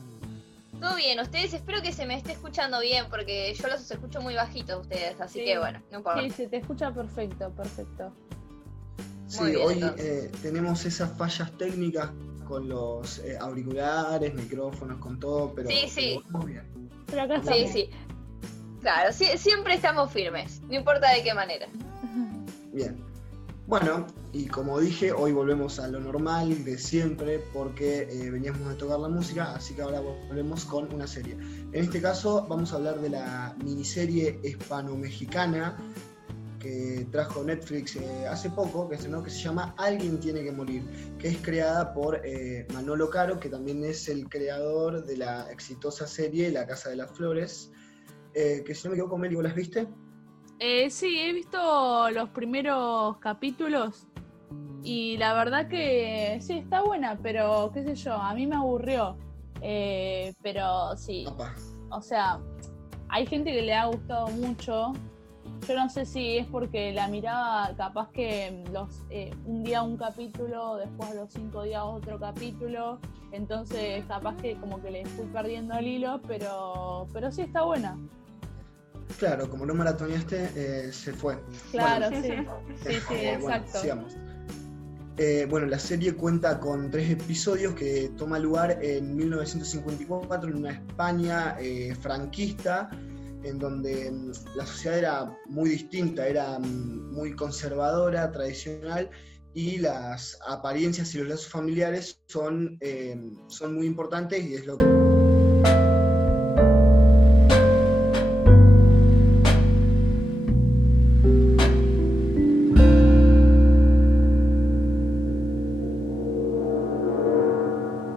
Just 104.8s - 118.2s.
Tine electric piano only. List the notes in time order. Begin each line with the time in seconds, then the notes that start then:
Already playing: D3 G3 A4 A#4 C5
104.80 A3 C4
105.64 E5
106.57 G3 A3 A4 D5
107.51 C5
108.45 D3 F3 A3 B4
108.49 B3 F4
111.24 G3 B3 G4
111.60 F4
111.99 E4
112.37 D4
112.71 C3 G3
112.76 B2 A3 C5
112.81 D4 E4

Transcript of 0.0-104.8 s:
Todo bien, ustedes espero que se me esté escuchando bien porque yo los escucho muy bajitos ustedes, así Sí. que bueno, no importa. Sí, se te escucha perfecto, perfecto. Sí, bien, hoy eh, tenemos esas fallas técnicas con los eh, auriculares, micrófonos, con todo, pero Sí, sí. vamos bien. Pero acá estamos. Sí, sí. Claro, sí- siempre estamos firmes, no importa de qué manera. Bien. Bueno, y como dije, hoy volvemos a lo normal de siempre porque eh, veníamos a tocar la música, así que ahora volvemos con una serie. En este caso vamos a hablar de la miniserie hispano-mexicana que trajo Netflix eh, hace poco, que estrenó, que se llama Alguien tiene que morir, que es creada por eh, Manolo Caro, que también es el creador de la exitosa serie La Casa de las Flores, que si no me equivoco, Meli, ¿vos las viste? Eh, sí, he visto los primeros capítulos y la verdad que sí, está buena, pero qué sé yo, a mí me aburrió. Eh, pero sí, o sea, hay gente que le ha gustado mucho. Yo no sé si es porque la miraba capaz que los eh, un día un capítulo, después a los cinco días otro capítulo, entonces capaz que como que le fui perdiendo el hilo, pero, pero sí está buena. Claro, como no maratoneaste, eh, se fue. Claro, Bueno, sí, sí, sí, eh, bueno, exacto. Eh, bueno, la serie cuenta con tres episodios que toma lugar en 1954 en una España eh, franquista, en donde mm, la sociedad era muy distinta, era mm, muy conservadora, tradicional, y las apariencias y los lazos familiares son, eh, son muy importantes y es lo